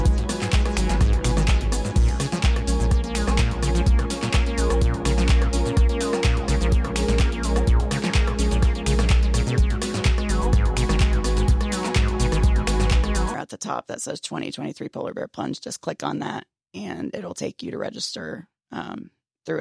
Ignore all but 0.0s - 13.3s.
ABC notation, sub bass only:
X:1
M:4/4
L:1/16
Q:1/4=126
K:Bbphr
V:1 name="Sub bass" clef=bass
A,,, z4 z A,,, A,,,3 A,,,4- A,,, z | B,,, z4 z B,,, B,,,4 B,,,4- B,,, | B,,, z4 z B,,, B,,,3 B,,,4 B,,, z | B,,, z4 z B,,, B,,,4 B,,,4- B,,, |
B,,, z4 z B,,, B,,,3 B,,,4- B,,, z | A,,, z4 z A,,, A,,,4 A,,,4- A,,, | A,,, z4 z A,,, A,,,3 A,,,4 A,,, z |]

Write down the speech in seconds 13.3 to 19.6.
at the top that says 2023 polar bear plunge. Just click on that and it'll take you to register, um, through